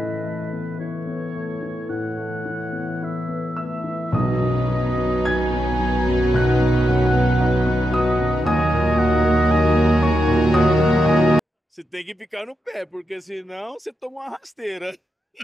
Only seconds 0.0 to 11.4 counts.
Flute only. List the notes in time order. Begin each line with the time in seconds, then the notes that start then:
Already playing: D#5
0.78 C#5
3.57 E5
4.11 D#5
5.26 G#5
6.34 F#5
7.94 D#5
8.44 D#5
10.01 C#5
10.53 D#5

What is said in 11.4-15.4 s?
você tem que ficar no pé, porque senão você toma uma rasteira.